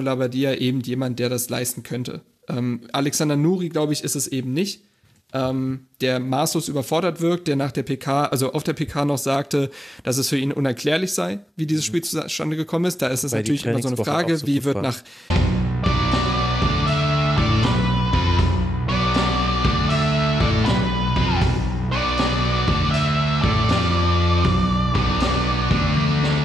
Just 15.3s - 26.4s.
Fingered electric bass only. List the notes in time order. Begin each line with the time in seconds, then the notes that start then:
15.36 B1
15.86 B1
16.62 D2
17.37 A2
17.63 B1
18.13 F2
18.39 B1
18.89 B1
19.65 D2
20.40 A2
20.66 B1
21.16 F2
21.41 B1
21.92 B1
22.68 D2
23.43 A2
23.69 F2
24.45 B1
24.95 B1
25.71 D2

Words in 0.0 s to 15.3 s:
Labbadia eben jemand, der das leisten könnte. Ähm, Alexander Nuri, glaube ich, ist es eben nicht ähm, der maßlos überfordert wirkt, der nach der PK, also auf der PK noch sagte, dass es für ihn unerklärlich sei, wie dieses Spiel zustande gekommen ist. Da ist es Weil natürlich immer so eine Frage, so wie wird nach,